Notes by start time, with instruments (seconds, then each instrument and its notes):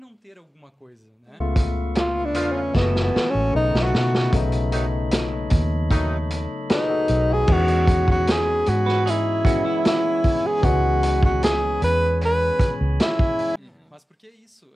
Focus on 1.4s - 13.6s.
Already playing: fingered electric bass C#2, tine electric piano C#3 A3 B3 F4, tonewheel organ B4 E5 F5 C#6
1.56 kick, closed hi-hat
1.95 tenor saxophone F4, snare, closed hi-hat
2.25 tenor saxophone D4
2.34 fingered electric bass E2, horn section F3 A3 B3 F4, closed hi-hat
2.52 tenor saxophone C#4
2.73 fingered electric bass F#1, tine electric piano E3 G#3 A3 F#4, tenor saxophone B3, tonewheel organ F#5 G#5 A5 E6, kick, snare
2.96 snare
3.03 tenor saxophone B3
3.16 muted fingered electric bass stroke, snare
3.30 tenor saxophone C#4
3.35 fingered electric bass A1
3.53 fingered electric bass B1, tine electric piano C#3 A3 B3 D#4, tenor saxophone D#4, tonewheel organ B4 D#5 A5 C#6
3.74 fingered electric bass B1, snare
3.83 tenor saxophone F#4
3.94 fingered electric bass B2, snare
4.14 snare
4.31 fingered electric bass B1, tine electric piano C#3 F#3 A3, tonewheel organ A4 C#5 D#5 B5, kick, closed hi-hat
4.35 tine electric piano B3 D#4
4.52 closed hi-hat
4.72 horn section D#3 F#3 A3 D#4, closed hi-hat
5.11 snare, closed hi-hat
5.50 fingered electric bass D#2, kick, closed hi-hat
5.91 horn section D#3 F#3 A3 D#4, kick, closed hi-hat
6.30 closed hi-hat
6.70 tenor saxophone D#4, tine electric piano G#4 B4, snare, closed hi-hat
6.89 tine electric piano F#4 A4
7.08 fingered electric bass B1, closed hi-hat
7.30 tine electric piano D#4 F#4, tenor saxophone G#4
7.46 fingered electric bass E2, tine electric piano E3 G#3 B3, tonewheel organ G#4 C#5 G#5 B5, kick, crash
7.50 tine electric piano C#4 G#4, tenor saxophone F#4
7.68 closed hi-hat
7.88 kick, closed hi-hat
8.08 tenor saxophone F#4, kick
8.27 tenor saxophone G#4, snare, closed hi-hat
8.66 fingered electric bass G#2, tenor saxophone F#4, closed hi-hat
8.86 clean electric guitar F#4 B4, snare
9.06 clean electric guitar D#4 G#4, tenor saxophone E4, closed hi-hat
9.44 tine electric piano E3 G#3 B3 C#4 G#4, clean electric guitar C#4 F#4, kick, closed hi-hat
9.65 clean electric guitar B3 E4
9.85 tenor saxophone E4, snare, closed hi-hat
10.24 kick, open hi-hat
10.46 tenor saxophone G#4
10.61 fingered electric bass C#2, tine electric piano E3 G#3 B3, tenor saxophone F#4, kick, closed hi-hat
10.65 tine electric piano C#4 G#4
11.03 closed hi-hat
11.23 tenor saxophone F#4, kick
11.43 tenor saxophone G#4, snare, closed hi-hat
11.82 fingered electric bass E2, tenor saxophone B4, closed hi-hat
12.21 tenor saxophone B4, closed hi-hat
12.60 muted fingered electric bass stroke, kick, closed hi-hat
12.81 fingered electric bass C#2
13.00 tenor saxophone E4, snare, closed hi-hat
13.19 kick
13.39 open hi-hat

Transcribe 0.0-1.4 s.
não ter alguma coisa, né?